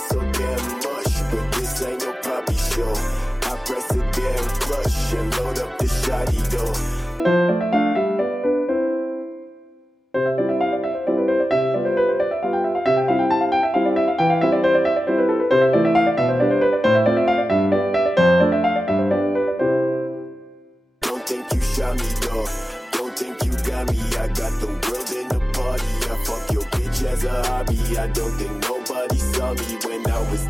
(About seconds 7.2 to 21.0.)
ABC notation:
X:1
M:6/8
L:1/16
Q:3/8=88
K:C
V:1 name="Grand piano"
c2 d e f2 e2 d2 B2 | c6 z6 | c e d e f d e c d B c d | e2 d c B c d e f g e f |
e g f g a f g e f d e f | g f e d c d e d c B A B | c e d e f d e c d c B d | c e d e f d e2 d2 e d |
c2 d e f d e c d2 B d | c6 z6 |]
V:2 name="Grand piano"
F,2 A,2 [A,D]2 G,2 B,2 [B,D]2 | [CE]6 z6 | C,2 [G,CE]6 [G,CE]4 | C,2 [G,B,F]6 [G,B,F]4 |
C,2 [G,CE]6 [G,CE]4 | E,2 [G,CE]6 [G,CE]4 | C,2 [E,A,E]4 B,,2 [G,B,D]4 | A,,2 [A,CF]4 G,,2 [B,G]4 |
F,,2 [A,DA]4 G,,2 [B,DG]4 | [C,EG]6 z6 |]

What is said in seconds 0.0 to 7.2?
so damn much, but this ain't no poppy show. I press a damn clutch and load up the shotty though.